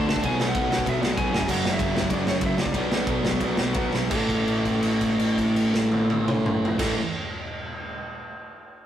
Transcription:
Already playing: D3 A3 D4
0.07 C#2 D3 A3 D4 A5, snare
0.16 kick
0.23 B1 B2 F#3 B3 G#5, kick, ride
0.39 B1 B2 F#3 B3, snare
0.48 F#5
0.55 B1 B2 F#3 B3, kick, ride
0.70 B1 B2 F#3 B3, snare
0.78 kick
0.86 B1 B2 F#3 B3 E5, kick, ride
1.01 B1 B2 F#3 B3 D5, snare
1.17 B1 B2 F#3 B3 G#5, kick, ride
1.32 F#1 F#2 C#3 F#3 G#5, snare
1.41 kick
1.47 F#1 F#2 C#3 F#3 F#5, kick, crash
1.63 F#1 F#2 C#3 F#3, snare
1.73 E5
1.78 F#1 F#2 C#3 F#3, kick, ride
1.94 F#1 F#2 C#3 F#3, snare
2.02 kick
2.10 F#1 F#2 C#3 F#3 D5, kick, ride
2.26 F#1 F#2 C#3 F#3 C#5, snare
2.41 F#1 F#2 C#3 F#3, kick, ride
2.46 E5
2.57 C#2 F#2 C#3 F#3, snare
2.62 D5, kick
2.74 B1 B2 F#3 B3, kick, ride
2.91 B1 B2 F#3 B3, snare
3.06 B1 B2 F#3 B3, kick, ride
3.23 B1 B2 F#3 B3, snare
3.32 kick
3.40 B1 B2 F#3 B3, kick, ride
3.57 B1 B2 F#3 B3, snare
3.74 B1 B2 F#3 B3, kick, ride
3.93 B1 B2 F#3 B3, snare
4.10 A1 A2 E3 A4, kick, crash
4.14 A3
4.29 kick, crash
4.48 crash
4.65 kick, crash
4.83 crash
5.01 kick, crash
5.20 crash
5.38 kick, crash
5.56 crash
5.74 snare
5.92 high tom
6.10 high tom
6.28 mid tom
6.46 mid tom
6.65 floor tom
6.79 A1 A2 E3 A3 A4, kick, snare, crash

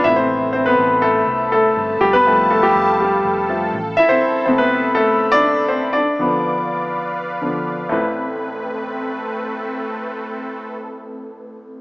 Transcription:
0.04 A1 C3 A3 B3 E4 A4 E5 A5 B5
0.16 C4 C5
0.53 C4 C5
0.66 B3 B4
0.79 A1
1.02 A3 A4
1.27 C2
1.52 A3 A4
1.77 G1
2.00 F1 G3 G4 A4 F5 G5
2.13 B3 B4
2.26 F3 G3 A3
2.50 A3 A4
2.63 G3 G4
2.75 F1
3.00 G3 G4
3.25 F1
3.49 F3 G3 A3
3.73 A1 E5 B5
3.97 E4 E5
4.09 C4 C5
4.46 C3 A3 B3 C4 C5
4.58 B3 B4
4.95 A3 A4
5.32 D4 D5
5.68 C4 C5
5.93 D4 B4 D5 F5 D6
6.19 D3 F3 B3
7.42 D3 F3 B3
7.89 A1 A3 C4 E4 A4 B4
7.93 B4

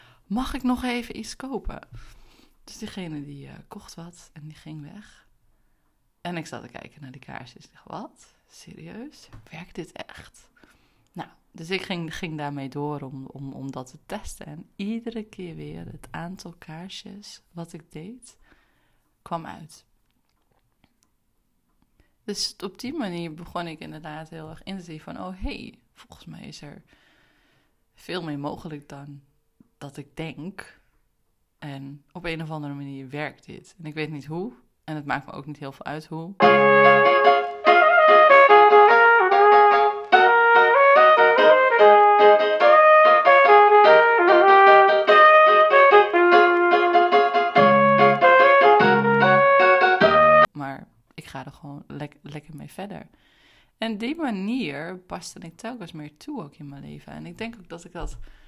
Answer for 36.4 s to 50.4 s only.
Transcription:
36.40 C#2 F4 G#4 C#5 F5
36.84 F4 G#4 C#5 F5
37.05 F4 G#4 C#5 F5
37.24 F4 G#4 C#5 F5
37.65 F4 G#4 C#5 D#5 F5
37.73 F5
37.82 D#5
37.90 F5
37.98 D#5
38.08 F4 G#4 C#5 F5
38.29 F4 G#4 C#5 F5
38.49 F4 G#4 C#5 F5
38.70 F4 G#4 C#5 F5
38.88 A#4 C#5 F5 G#5
39.20 F#4
39.30 G#4 A#4 C#5 F5 G#5
39.52 A#4 C#5 F5 G#5
39.71 A#4 C#5 F5 G#5
40.12 F#4 A#4 D#5 F#5
40.55 F#4 A#4 D#5 F#5
40.75 C#5
40.96 F#4 A#4 D#5 F#5
41.17 F#4 A#4 D#5 F#5
41.37 D#4 G#4 C5 D#5
41.43 A#4
41.50 C5
41.70 A#4
41.79 D#4 G#4 C5 D#5
42.19 D#4 G#4 C5 D#5
42.39 D#4 G#4 C5 D#5
42.60 F4 A#4 C#5 D#5 F5
43.05 F4 A#4 C#5 F5
43.25 F4 A#4 C#5 F5
43.44 F4 G#4 A#4 C#5 F5
43.70 G#4
43.84 G4 A#4 D#5 G5
44.19 F4
44.27 G4 A#4 D#5 G5
44.32 F4
44.42 G4
44.48 G4 A#4 D#5 G5
44.66 G4 A#4 D#5 G5
44.88 G4 A#4 D#5 G5
45.07 F#4 G#4 C5 D#5
45.46 F#4 G#4 C5 D#5
45.70 F#4 G#4 C5 C#5 D#5
45.91 F#4 G#4 C5 D#5
46.13 F4
46.31 F4 G#4 C#5 F5
46.71 F4 G#4 C#5 F5
46.93 F4 G#4 C#5 F5
47.12 F4 G#4 C#5 F5
47.34 F4 G#4 C#5 F5
47.55 C#2 F4 G#4 C#5 F5
47.98 F4 G#4 C#5 F5
48.21 F4 G#4 C5 C#5 F5
48.39 F4 G#4 C#5 F5
48.44 C#5
48.61 F4 G#4 C#5 F5
48.80 C#2 F#4 A#4 C#5 F#5
49.02 A#4
49.20 F#4 A#4 C#5 F#5
49.59 F#4 A#4 C#5 F#5
49.81 F#4 A#4 C#5 F#5
50.00 D#2 G4 A#4 D#5 G5
50.42 G4 A#4

